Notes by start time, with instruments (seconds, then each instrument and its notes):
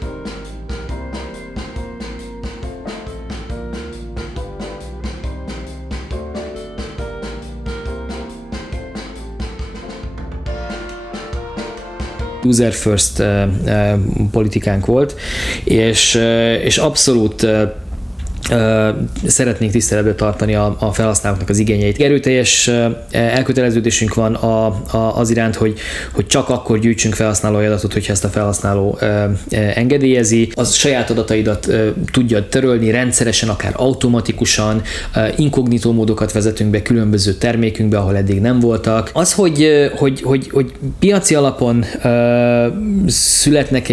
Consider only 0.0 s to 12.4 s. Already playing: tonewheel organ C4
0.00 sub bass D#1, tonewheel organ D#3 G3 G4, upright piano D#3 G3 C4 D#4 C5, alto saxophone A#4, kick, closed hi-hat
0.25 sub bass G1, snare, closed hi-hat
0.44 sub bass A1, closed hi-hat
0.68 sub bass A#1, alto saxophone A#4, kick, snare, closed hi-hat
0.87 sub bass C2, upright piano C3 G3 C4 E4 A#4, tonewheel organ E3 A#3 G4, alto saxophone C5, kick, closed hi-hat
1.12 upright piano G3 C4 E4 A#4, snare, closed hi-hat
1.32 sub bass E1, closed hi-hat
1.56 alto saxophone C5, kick, snare, closed hi-hat
1.74 sub bass F1, tonewheel organ F3 C4 A#4, upright piano A#3 C4 F4 C5, kick, closed hi-hat
2.00 sub bass A1, snare, closed hi-hat
2.19 sub bass G1, closed hi-hat
2.43 kick, snare, closed hi-hat
2.61 sub bass F1, tonewheel organ A3 A4, upright piano A3 C4 F4 C5, kick, closed hi-hat
2.85 upright piano A3 C4 F4 D#5, snare, closed hi-hat
3.05 sub bass A1, alto saxophone A4, kick, closed hi-hat
3.30 kick, snare, closed hi-hat
3.48 sub bass A#1, upright piano A#2 A#3 D4 F4 D5, tonewheel organ D3 A#3 F4, alto saxophone A#4, kick, closed hi-hat
3.73 sub bass D2, snare, closed hi-hat
3.92 sub bass A1, closed hi-hat
4.17 alto saxophone A#4, kick, snare, closed hi-hat
4.34 sub bass G1, upright piano G2 G3 D4 F4 B4, tonewheel organ G3 B3, alto saxophone G4, kick, closed hi-hat
4.60 upright piano G3 D4 F4 A4, snare, closed hi-hat
4.66 upright piano B4
4.80 sub bass B1, closed hi-hat
5.01 alto saxophone C5, kick, snare, closed hi-hat
5.22 sub bass C2, upright piano C3 G3 C4 D#4 C5, tonewheel organ D#3 G3 C4 G4, kick, closed hi-hat
5.47 sub bass A#1, snare, closed hi-hat
5.66 sub bass C2, closed hi-hat
5.91 kick, snare, closed hi-hat
6.11 sub bass D2, tonewheel organ D3 A3 F#4, upright piano D3 A3 D4 F#4 C5, kick, closed hi-hat
6.34 upright piano A3 D4 F#4 D5, snare, closed hi-hat
6.55 sub bass F#1, alto saxophone A4, closed hi-hat
6.78 kick, snare, closed hi-hat
6.97 sub bass G1, upright piano G2 A#3 D4 G4 D5, tonewheel organ D3 G3 A#3 G4, alto saxophone A#4, kick, closed hi-hat
7.21 sub bass A1, snare, closed hi-hat
7.42 sub bass A#1, closed hi-hat
7.66 alto saxophone A#4, kick, snare, closed hi-hat
7.84 sub bass C2, upright piano C3 A#3 E4 G4 C5, tonewheel organ E3 C4 G4, kick, closed hi-hat
8.09 upright piano A#3 E4 G4 C5, snare, closed hi-hat
8.29 sub bass E1, closed hi-hat
8.52 alto saxophone C5, kick, snare, closed hi-hat
8.71 sub bass F1, tonewheel organ F3 A3 A4, upright piano A3 C4 F4 C5, alto saxophone C5, kick, closed hi-hat
8.95 sub bass G1, snare, closed hi-hat
9.08 alto saxophone A4
9.15 sub bass A1, alto saxophone G4, closed hi-hat
9.40 alto saxophone A4, kick, snare, closed hi-hat
9.59 sub bass G1, kick, snare
9.74 snare
9.82 sub bass F1, upright piano A3 C4 F4 C5
9.88 snare
10.03 sub bass A1, kick, mid tom
10.18 floor tom
10.32 floor tom
10.46 sub bass A#1, upright piano A#2 D4 F4 A4 D5, saxophone section A3 D4 F4, tonewheel organ F4 D5 F5, kick, crash
10.70 sub bass G1, snare, ride
10.89 sub bass F1, ride
11.12 saxophone section A4, snare, ride
11.33 sub bass D1, saxophone section D4 F4 A#4, kick, ride
11.56 upright piano A3 D4 F4 A4, snare, ride
11.77 sub bass F1, saxophone section F4 A4 C5, ride
12.00 kick, snare, ride
12.18 sub bass F1, upright piano A#3 D#4 F4 C5, saxophone section D#4 A#4, tonewheel organ A#4 C5 F5 C6, kick, ride